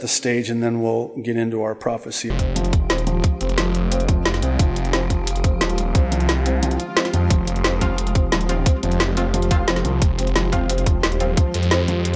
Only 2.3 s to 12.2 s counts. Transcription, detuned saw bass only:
2.30 2.89 F1 loud
2.90 3.22 D#1 loud
3.41 4.24 F1 loud
4.26 4.41 F1 medium
4.42 4.58 C2 loud
4.59 4.75 F1 medium
4.76 5.60 F1 loud
5.61 5.94 D#1 loud
5.95 6.78 C2 medium
7.14 7.29 F2 loud
7.30 7.46 F1 medium
7.47 8.31 F1 loud
8.32 8.65 D#1 loud
8.83 9.67 F1 medium
9.68 9.83 F1 loud
9.85 10.00 C2 loud
10.02 10.17 F1 medium
10.19 11.02 F1 loud
11.04 11.36 D#1 loud
11.54 11.87 F2 loud
11.88 12.15 F2 medium

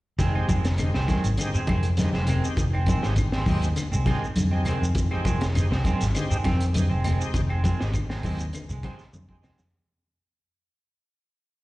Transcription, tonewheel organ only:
0.34 0.50 G#3 medium
0.34 0.50 C4 medium
0.34 0.50 D#4 medium
0.34 0.51 G4 medium
0.79 1.00 G#3 medium
0.79 1.00 C4 medium
0.79 1.01 D#4 medium
0.79 1.01 G4 medium
1.39 1.60 G#3 medium
1.39 1.61 C4 medium
1.39 1.61 D#4 medium
1.39 1.61 G4 loud
1.98 2.15 G#3 medium
1.98 2.15 C4 medium
1.98 2.15 D#4 medium
1.98 2.15 G4 medium
2.43 2.64 G#3 medium
2.43 2.65 C4 medium
2.43 2.65 D#4 medium
2.43 2.65 G4 medium
3.02 3.18 G#3 medium
3.02 3.18 C4 medium
3.02 3.18 D#4 medium
3.02 3.18 G4 medium
3.46 3.68 G#3 medium
3.46 3.69 C4 medium
3.46 3.69 D#4 medium
3.46 3.69 G4 medium
4.06 4.23 G#3 medium
4.06 4.23 C4 medium
4.06 4.23 D#4 medium
4.06 4.24 G4 medium
4.51 4.73 G#3 medium
4.51 4.73 C4 medium
4.51 4.73 D#4 medium
4.51 4.73 G4 medium
5.12 5.27 G#3 medium
5.12 5.27 C4 medium
5.12 5.27 D#4 medium
5.12 5.28 G4 medium
5.54 5.77 G#3 medium
5.54 5.77 C4 medium
5.54 5.78 D#4 medium
5.54 5.78 G4 medium
6.14 6.37 G#3 medium
6.14 6.37 C4 medium
6.14 6.38 D#4 medium
6.14 6.38 G4 medium
6.73 6.91 G#3 medium
6.73 6.91 C4 medium
6.73 6.91 D#4 medium
6.73 6.92 G4 medium
7.19 7.41 G#3 medium
7.19 7.41 C4 medium
7.19 7.41 D#4 medium
7.19 7.42 G4 medium
7.79 7.95 G#3 medium
7.79 7.95 C4 medium
7.79 7.96 D#4 medium
7.79 7.96 G4 medium
8.23 8.46 G#3 medium
8.23 8.46 C4 medium
8.23 8.46 D#4 medium
8.23 8.47 G4 medium
8.83 9.00 G#3 medium
8.83 9.00 C4 medium
8.83 9.00 D#4 medium
8.83 9.01 G4 medium
9.29 9.50 G#3 medium
9.29 9.51 C4 medium
9.29 9.51 D#4 medium
9.29 9.51 G4 medium

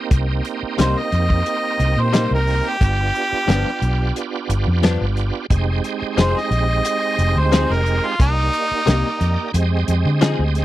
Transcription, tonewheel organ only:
0.00 2.77 A#3 medium
0.00 2.77 C4 medium
0.00 2.77 D#4 medium
0.00 2.77 G4 medium
2.80 5.46 B3 medium
2.80 5.46 D4 medium
2.80 5.46 F4 medium
2.80 5.47 G4 medium
5.50 8.15 G#3 medium
5.50 8.15 C4 medium
5.50 8.16 D#4 medium
5.50 8.16 G4 medium
8.19 9.51 A#3 medium
8.19 9.52 D#4 medium
8.19 9.52 G4 medium
8.19 9.51 D5 medium
9.53 10.65 G#3 medium
9.53 10.65 C4 medium
9.53 10.65 G4 medium
9.53 10.65 D#5 medium

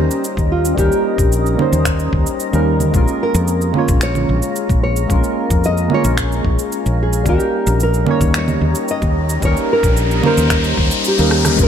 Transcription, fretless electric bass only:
0.37 0.74 D#2 medium
0.77 0.89 D#2 medium
1.18 1.55 A#1 medium
1.72 2.09 D#2 medium
2.13 2.24 D#2 medium
2.53 2.90 D#2 medium
2.94 3.05 A#1 medium
3.35 3.71 F2 loud
3.88 4.25 A#1 medium
4.29 4.40 A#1 medium
4.70 5.07 A#1 medium
5.10 5.21 A#1 medium
5.50 5.87 F2 loud
6.04 6.42 A#1 loud
6.44 6.56 A#1 medium
6.86 7.23 A#1 medium
7.25 7.37 D#2 medium
7.67 8.04 A#1 loud
8.21 8.58 D#2 loud
8.61 8.73 D#2 medium
9.02 9.39 D#2 medium
9.42 9.54 D#2 medium
9.83 10.20 A#1 loud
10.37 10.74 D#2 medium
10.78 10.89 D#2 medium
11.19 11.56 D#2 medium
11.58 11.68 A#1 medium

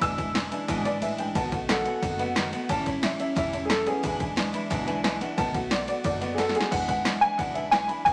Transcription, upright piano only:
0.02 0.67 E6 loud
0.85 1.01 D5 loud
1.02 1.18 E5 medium
1.19 1.35 G5 medium
1.36 1.68 A5 loud
1.69 2.32 A4 medium
1.69 2.35 F#5 loud
2.70 3.02 A5 loud
3.04 3.19 E5 medium
3.20 3.36 E5 loud
3.37 3.69 E5 loud
3.65 3.68 G#4 medium
3.70 3.86 A4 loud
3.86 4.18 B3 medium
3.86 4.20 G#4 medium
5.38 5.70 A5 loud
5.71 5.87 D5 loud
5.88 6.04 D5 loud
6.05 6.38 D5 loud
6.34 6.37 G#4 medium
6.39 6.55 A4 loud
6.56 6.72 G#4 loud
6.71 6.87 F#5 loud
6.88 7.23 F#5 loud
7.21 7.39 G#5 loud
7.38 7.56 F#5 loud
7.54 7.72 E5 medium
7.71 7.89 G#5 loud
7.88 8.06 B5 medium
8.05 8.12 G#5 loud

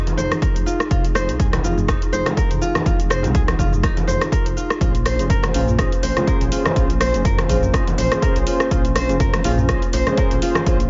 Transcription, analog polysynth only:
4.81 4.92 C#4 medium
4.81 4.92 F4 medium
4.81 4.92 G#4 medium
4.81 4.92 C5 medium
5.19 5.25 C#4 medium
5.19 5.25 F4 medium
5.19 5.25 G#4 medium
5.19 5.25 C5 medium
5.54 5.61 C#4 loud
5.54 5.61 F4 medium
5.54 5.61 G#4 medium
5.54 5.61 C5 loud
5.79 5.90 C#4 medium
5.79 5.90 F4 medium
5.79 5.90 G#4 medium
5.79 5.90 C5 loud
6.16 6.49 C#4 medium
6.16 6.49 F4 medium
6.16 6.49 G#4 medium
6.16 6.49 C5 loud
6.52 6.74 C#4 medium
6.52 6.74 F4 medium
6.52 6.74 G#4 medium
6.52 6.74 C5 medium
6.76 6.88 C#4 medium
6.76 6.88 F4 medium
6.76 6.88 G#4 medium
6.76 6.88 C5 loud
7.14 7.20 C#4 medium
7.14 7.20 F4 medium
7.14 7.20 G#4 medium
7.14 7.20 C5 medium
7.49 7.56 C#4 loud
7.49 7.56 F4 medium
7.49 7.56 G#4 medium
7.49 7.56 C5 loud
7.73 7.85 C#4 medium
7.73 7.85 F4 medium
7.73 7.85 G#4 medium
7.73 7.85 C5 loud
8.11 8.44 C#4 medium
8.11 8.44 F4 medium
8.11 8.44 G#4 medium
8.11 8.44 C5 loud
8.47 8.69 C#4 medium
8.47 8.69 F4 medium
8.47 8.69 G#4 medium
8.47 8.69 C5 medium
8.71 8.83 C#4 medium
8.71 8.83 F4 medium
8.71 8.83 G#4 medium
8.71 8.83 C5 medium
9.09 9.15 C#4 medium
9.09 9.15 F4 medium
9.09 9.15 G#4 medium
9.09 9.15 C5 loud
9.44 9.52 C#4 loud
9.44 9.51 F4 medium
9.44 9.52 G#4 medium
9.44 9.52 C5 loud
9.69 9.80 C#4 medium
9.69 9.80 F4 medium
9.69 9.80 G#4 medium
9.69 9.80 C5 loud
10.06 10.39 C#4 medium
10.06 10.39 F4 medium
10.06 10.39 G#4 medium
10.06 10.39 C5 loud
10.42 10.64 C#4 medium
10.42 10.64 F4 medium
10.42 10.64 G#4 medium
10.42 10.64 C5 medium
10.66 10.78 C#4 medium
10.66 10.78 F4 medium
10.66 10.78 G#4 medium
10.66 10.78 C5 loud

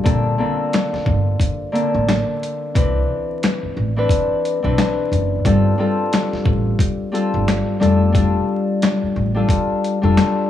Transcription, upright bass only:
0.06 0.32 A#1 loud
0.93 muted upright bass stroke soft
1.06 1.33 G1 medium
1.95 2.21 A1 medium
2.76 3.02 C2 loud
3.63 muted upright bass stroke soft
3.77 4.03 A1 medium
4.64 4.75 B1 medium
5.12 5.38 F#1 medium
5.45 5.72 G1 loud
6.33 muted upright bass stroke soft
6.46 6.72 A1 medium
7.34 7.60 G1 medium
7.81 8.34 F1 loud
9.02 muted upright bass stroke soft
9.16 9.42 A1 medium
10.03 10.14 F1 medium

